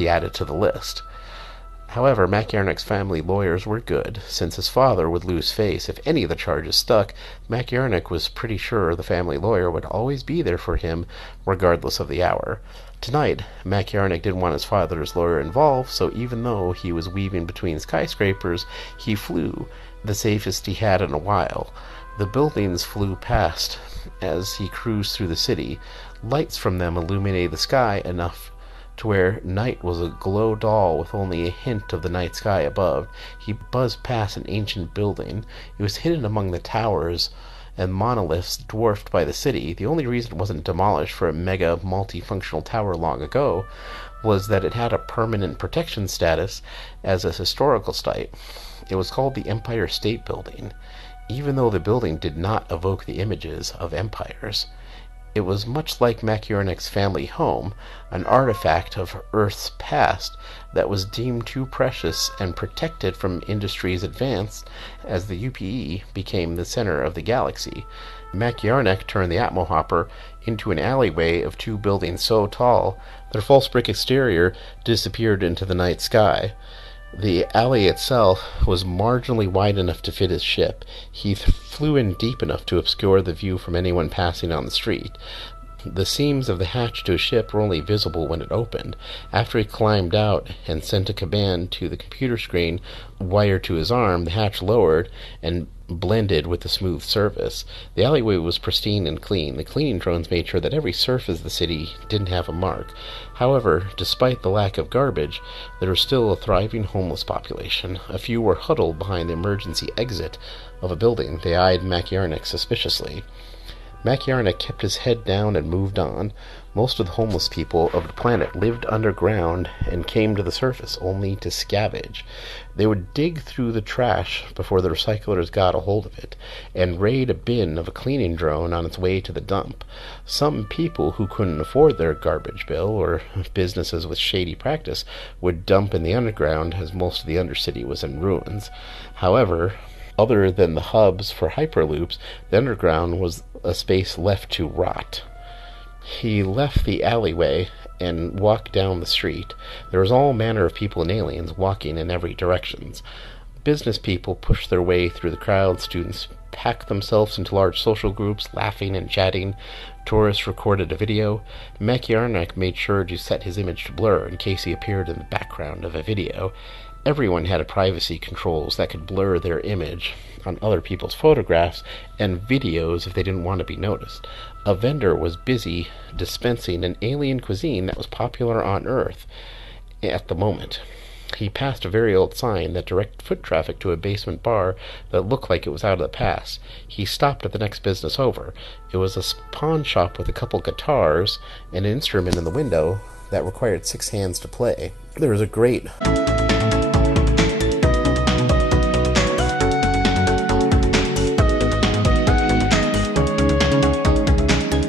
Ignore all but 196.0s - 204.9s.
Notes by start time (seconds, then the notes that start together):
Already playing: B3 E5
196.05 A1 C#3 E3 A3 C#4 E4 A4, closed hi-hat
196.16 closed hi-hat
196.27 A1 C#4 E4 A4, closed hi-hat
196.38 A1, closed hi-hat
196.49 A1 C#4 E4 A4, snare, closed hi-hat
196.60 A2, closed hi-hat
196.71 A1 C#4 E4 A4, closed hi-hat
196.82 closed hi-hat
196.94 A1 E3 C#4 E4 A4, kick, closed hi-hat
197.05 closed hi-hat
197.16 A1 C#4 E4 A4, kick, closed hi-hat
197.27 A1, closed hi-hat
197.38 G#1 E3 C#4 E4 A4, snare, clap, closed hi-hat
197.49 closed hi-hat
197.60 A1 C#4 E4 A4 A6, closed hi-hat
197.72 closed hi-hat
197.83 B1 C#3 D#3 F#3 D#4 F#4 B4 D#5, kick, closed hi-hat
197.94 closed hi-hat
198.05 B1 C#4 D#4 F#4 B4, closed hi-hat
198.16 B1, closed hi-hat
198.27 B1 D#4 F#4 B4, snare, closed hi-hat
198.38 B2, closed hi-hat
198.49 B1 C#4 D#4 F#4 B4 D#5, kick, closed hi-hat
198.60 closed hi-hat
198.71 B1 D#3 D#4 F#4 B4, kick, closed hi-hat
198.83 closed hi-hat
198.94 B1 C#4 D#4 F#4 B4, closed hi-hat
199.05 B1, closed hi-hat
199.16 A1 D#3 D#4 F#4 B4 C#5, snare, clap, closed hi-hat
199.27 closed hi-hat
199.38 B1 D#4 F#4 B4 F#5 F#6, open hi-hat
199.49 closed hi-hat
199.60 F#1 C#3 F#3 A3 C#4 F#4 A4, closed hi-hat
199.71 closed hi-hat
199.83 F#1 A3 C#4 F#4 A4, closed hi-hat
199.94 F#1, closed hi-hat
200.05 F#1 C#4 F#4 A4, snare, closed hi-hat
200.16 F#2, closed hi-hat
200.27 F#1 A3 C#4 F#4 A4, closed hi-hat
200.38 closed hi-hat
200.49 F#1 C#3 C#4 F#4 A4, closed hi-hat
200.61 closed hi-hat
200.71 F#1 A3 C#4 F#4 A4, kick, closed hi-hat
200.83 F#1, closed hi-hat
200.94 E1 C#3 C#4 F#4 A4, snare, clap, closed hi-hat
201.05 closed hi-hat
201.16 F#1 C#4 F#4 A4 F#6, open hi-hat
201.27 closed hi-hat
201.38 G#1 D#3 G#3 B3 D#4 G#4 D#5, kick, closed hi-hat
201.49 closed hi-hat
201.60 G#1 B3 D#4 G#4, closed hi-hat
201.72 G#1, closed hi-hat
201.83 G#1 B3 D#4 F#4 G#4, snare, closed hi-hat
201.94 G#2, closed hi-hat
202.05 G#1 B3 D#4 F#4 D#5, kick, closed hi-hat
202.16 closed hi-hat
202.27 G#1 D#3 B3 D#4 G#4 F#5, kick, closed hi-hat
202.38 closed hi-hat
202.49 G#1 B3 D#4 F#4, closed hi-hat
202.60 G#1, closed hi-hat
202.71 F#1 D#3 B3 D#4 G#4 D#5, snare, clap, closed hi-hat
202.83 closed hi-hat
202.94 G#1 B3 D#4 G#4 F#6, open hi-hat
203.05 closed hi-hat
203.16 C#2 D#3 C#4 D#4 G#4 C#5, closed hi-hat
203.27 closed hi-hat
203.38 C#2 C#4 D#4 G#4, closed hi-hat
203.49 C#2, closed hi-hat
203.60 C#2 C#4 D#4 G#4, snare, closed hi-hat
203.72 C#3, closed hi-hat
203.83 C#2 C#4 D#4 G#4 F#5, closed hi-hat
203.94 closed hi-hat
204.05 C#2 D#3 C#4 D#4 G#4 G#5, kick, closed hi-hat
204.16 closed hi-hat
204.27 C#2 C#4 D#4 G#4, kick, closed hi-hat
204.38 C#2 E5, closed hi-hat
204.49 B1 D#3 C#4 D#4 G#4 D#5, snare, clap, closed hi-hat
204.61 closed hi-hat
204.72 C#2 C#4 D#4 G#4 G#6, closed hi-hat
204.83 closed hi-hat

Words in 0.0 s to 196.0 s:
be added to the list. However, Mac Yarnick's family lawyers were good. Since his father would lose face if any of the charges stuck, Mac Yarnick was pretty sure the family lawyer would always be there for him, regardless of the hour. Tonight, Mac Yarnick didn't want his father's lawyer involved, so even though he was weaving between skyscrapers, he flew, the safest he had in a while. The buildings flew past as he cruised through the city. Lights from them illuminated the sky enough to where night was a glow doll with only a hint of the night sky above. He buzzed past an ancient building. It was hidden among the towers and monoliths dwarfed by the city, the only reason it wasn't demolished for a mega multifunctional tower long ago was that it had a permanent protection status as a historical site. It was called the Empire State Building, even though the building did not evoke the images of empires. It was much like Maciornick's family home, an artifact of Earth's past that was deemed too precious and protected from industry's advance as the UPE became the center of the galaxy. Maciarnick turned the Atmo Hopper into an alleyway of two buildings so tall their false brick exterior disappeared into the night sky. The alley itself was marginally wide enough to fit his ship. He th- flew in deep enough to obscure the view from anyone passing on the street. The seams of the hatch to his ship were only visible when it opened. After he climbed out and sent a command to the computer screen wired to his arm, the hatch lowered and blended with the smooth surface. The alleyway was pristine and clean. The cleaning drones made sure that every surface of the city didn't have a mark. However, despite the lack of garbage, there was still a thriving homeless population. A few were huddled behind the emergency exit of a building. They eyed Maciarnick suspiciously. Maciarnick kept his head down and moved on. Most of the homeless people of the planet lived underground and came to the surface only to scavenge. They would dig through the trash before the recyclers got a hold of it, and raid a bin of a cleaning drone on its way to the dump. Some people who couldn't afford their garbage bill, or businesses with shady practice, would dump in the underground as most of the undercity was in ruins. However, other than the hubs for hyperloops, the underground was a space left to rot. He left the alleyway and walked down the street. There was all manner of people and aliens walking in every direction. Business people pushed their way through the crowd. Students packed themselves into large social groups, laughing and chatting. Tourists recorded a video. Maciarnick made sure to set his image to blur in case he appeared in the background of a video. Everyone had privacy controls that could blur their image on other people's photographs and videos if they didn't want to be noticed. A vendor was busy dispensing an alien cuisine that was popular on Earth at the moment. He passed a very old sign that directed foot traffic to a basement bar that looked like it was out of the past. He stopped at the next business over. It was a pawn shop with a couple guitars and an instrument in the window that required six hands to play. There was a grate